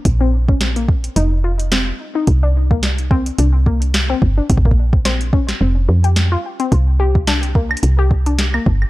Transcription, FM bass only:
X:1
M:4/4
L:1/8
Q:"Swing 16ths" 1/4=108
K:Cm
V:1 name="FM bass" clef=bass
B,,,4 F,,,3 z | C,,4 C,,3 G,,, | B,,,4 F,,, F,,2 z | C,,4 C,,3 G,,, |]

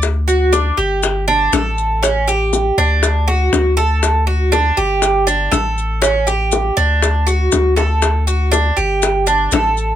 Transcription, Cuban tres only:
X:1
M:4/4
L:1/8
Q:1/4=120
K:D
V:1 name="Cuban tres"
z F D G2 D A2 | C G2 D2 F2 A- | A F D G2 D A2 | C G2 D2 F2 A- |
A F D G2 D A2 |]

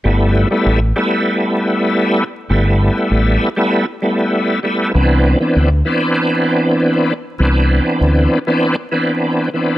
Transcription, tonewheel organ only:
X:1
M:4/4
L:1/16
Q:"Swing 16ths" 1/4=98
K:G
V:1 name="Tonewheel organ"
[G,A,B,E]3 [G,A,B,E]2 z [G,A,B,E]8 z2 | [G,A,B,E]6 z [G,A,B,E]2 z [G,A,B,E]4 [G,A,B,E]2 | [E,B,CD]3 [E,B,CD]2 z [E,B,CD]8 z2 | [E,B,CD]6 z [E,B,CD]2 z [E,B,CD]4 [E,B,CD]2 |]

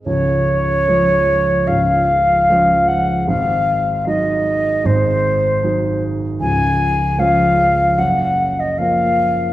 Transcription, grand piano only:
X:1
M:4/4
L:1/8
Q:1/4=76
K:Db
V:1 name="Grand piano" clef=bass
[D,,,D,,]2 [F,A,D]2 [D,,,D,,]2 [F,A,D]2 | [A,,,A,,]2 [G,A,E]2 [A,,,A,,]2 [G,A,E]2 | [D,,,D,,]2 [F,A,D]2 [G,,,G,,]2 [F,B,D]2 |]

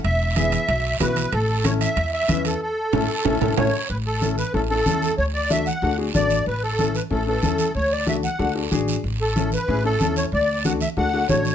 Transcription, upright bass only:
X:1
M:4/4
L:1/8
Q:1/4=187
K:A
V:1 name="Upright bass" clef=bass
E,,,4 B,,,2 B,,,2 | A,,,4 E,,2 E,,2 | z2 A,,, z A,,, A,,, A,,, z | A,,,4 A,,,2 E,,2 |
D,,4 D,,2 A,,,2 | A,,,4 A,,,2 E,,2 | D,,4 D,,2 A,,,2 | A,,,4 A,,,2 E,,2 |
D,,4 D,,2 A,,,2 |]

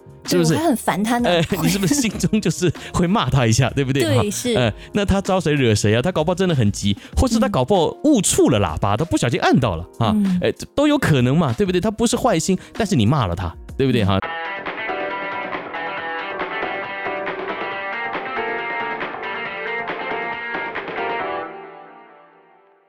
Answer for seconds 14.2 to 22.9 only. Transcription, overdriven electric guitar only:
X:1
M:4/4
L:1/16
Q:1/4=138
K:Glyd
V:1 name="Overdriven electric guitar" clef=bass
E,2 G, z2 A, G,2 G,2 G, z3 E, G, | E,2 G, z2 A, G,2 G,2 G, z3 E, G, | G,2 _B, z2 =C B,2 B,2 B, z3 G, B, | G,2 _B, z2 =C B,2 B,2 B, z3 G, B, |
E,2 z12 z2 |]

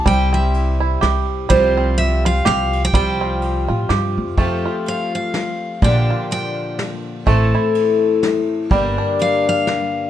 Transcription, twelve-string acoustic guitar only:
X:1
M:3/4
L:1/8
Q:"Swing" 1/4=125
K:F
V:1 name="Twelve-string acoustic guitar"
[C,G,CEG]6 | [C,F,CFG]6 | [C,F,CFG]6 | [F,A,CFG]6 |
[B,,D,F,B,DG]6 | [A,,E,A,CEA]6 | [G,,D,G,B,DB]6 |]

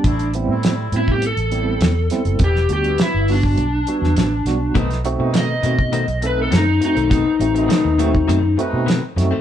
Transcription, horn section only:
X:1
M:4/4
L:1/16
Q:1/4=102
K:Bm
V:1 name="Horn section"
[G,A,=CE]2 z [G,A,CE]3 z4 [G,A,EG]3 z3 | [G,B,DE]2 z [G,B,DE]3 z4 [G,B,DE]3 z3 | [A,B,=C^D]2 z [A,B,CD]3 z4 [A,CDB]3 z3 | [A,B,=C^D]2 z [A,B,CD]3 z4 [A,CDB]3 z3 |]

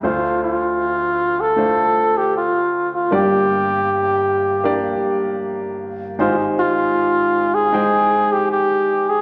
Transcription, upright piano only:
X:1
M:4/4
L:1/8
Q:1/4=78
K:Dm
V:1 name="Upright piano"
[A,DFc]4 [A,DFc]4 | [B,DGd]4 [B,DGd]4 | [_A,_EGc]4 [A,Ecg]4 |]
V:2 name="Upright piano" clef=bass
[D,,D,]8 | [G,,,G,,]8 | [_A,,,_A,,]8 |]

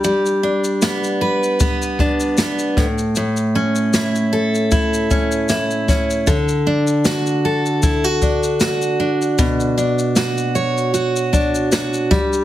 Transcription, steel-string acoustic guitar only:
X:1
M:4/4
L:1/16
Q:"Swing 16ths" 1/4=77
K:Bm
V:1 name="Steel-string acoustic guitar"
G,2 D2 B,2 B2 B,2 D2 B,2 A,,2 | A,,2 C2 E2 A2 E2 C2 E2 C2 | D,2 D2 F2 A2 E F D2 F2 D2 | B,,2 D2 F2 c2 F2 D2 F2 G,2 |]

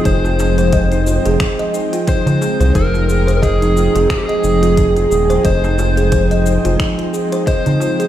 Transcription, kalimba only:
X:1
M:4/4
L:1/16
Q:"Swing 16ths" 1/4=89
K:Fm
V:1 name="Kalimba"
E F A c e E F A c e E F E F A c | E F A c e E F A c e E F E F A c | e E F A c e E F E F A c e E F A |]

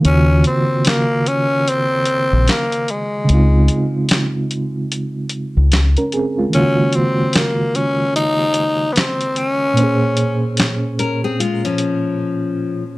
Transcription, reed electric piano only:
X:1
M:4/4
L:1/16
Q:"Swing 16ths" 1/4=74
K:Ebdor
V:1 name="Reed electric piano"
z16 | z12 z [DB] [CA] [A,F]- | [A,F] z12 z3 | z16 |]
V:2 name="Reed electric piano"
[D,E,B,FG]16 | [D,A,CEF]16 | [D,E,B,FG]16 | [B,,B,DAc]16 |]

